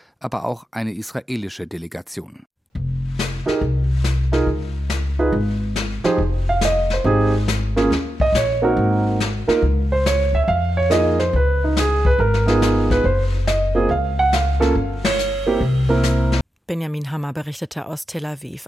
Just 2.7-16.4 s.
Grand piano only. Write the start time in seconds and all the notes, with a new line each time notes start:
3.46 D#4 G4 G#4 A#4
4.32 D#4 F4 G#4 A#4
5.19 D#4 F4 G#4 B4
6.04 F3 D#4 G4 G#4 C5
6.49 F5
6.65 D#5
6.93 C5
7.05 C4 D#4 G4 G#4
7.76 A#3 C#4 F4 G#4
8.21 D#5
8.37 C#5
8.62 A#3 C4 D#4 F#4 A#4
9.48 A#3 D#4 F4 A#4
9.92 C5
10.06 C#5
10.35 E5
10.44 E5
10.48 F5
10.77 C#5
10.90 A#3 D#4 F4 G#4 D#5
11.19 C5
11.36 B4
11.64 D#4
11.79 G#4
12.06 B4
12.20 A#4
12.46 B3 D#4 F4 G#4
12.91 B4
13.05 C5
13.47 D#5
13.75 A#3 C4 F4 G#4
13.91 F5
14.19 F#5
14.34 F5
14.60 A#3 C#4 F4 A4
15.05 C#5
15.46 A#3 C4 E4 G4
15.89 A#3 C4 E4 A#4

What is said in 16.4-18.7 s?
Benjamin Hammer berichtete aus Tel Aviv.